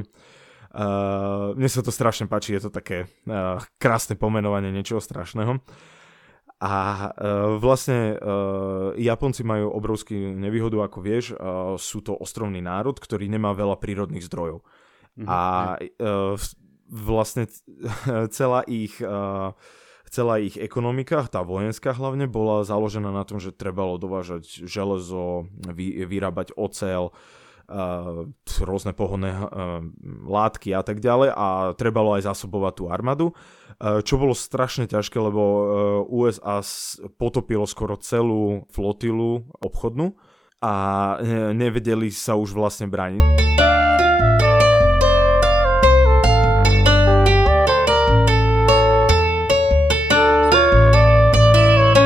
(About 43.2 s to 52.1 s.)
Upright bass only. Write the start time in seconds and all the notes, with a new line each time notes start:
Already playing: D2
44.19 A1
44.80 F1
45.83 C2
46.23 A1
46.43 G1
47.46 D2
48.07 A1
49.09 E2
49.50 E2
49.71 D2
50.72 A1
51.33 A1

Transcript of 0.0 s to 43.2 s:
Mm. Uh, mne sa to strašne páči, je to také uh, krásne pomenovanie niečoho strašného. A uh, vlastne uh, Japonci majú obrovský nevýhodu, ako vieš, uh, sú to ostrovný národ, ktorý nemá veľa prírodných zdrojov. Mm-hmm. A uh, vlastne celá ich, uh, celá ich ekonomika, tá vojenská hlavne, bola založená na tom, že trebalo dovážať železo, vy, vyrábať ocel, uh, rôzne pohonné uh, látky a tak ďalej a trebalo aj zasobovať tú armádu, uh, čo bolo strašne ťažké, lebo USA potopilo skoro celú flotilu obchodnú a nevedeli sa už vlastne brániť.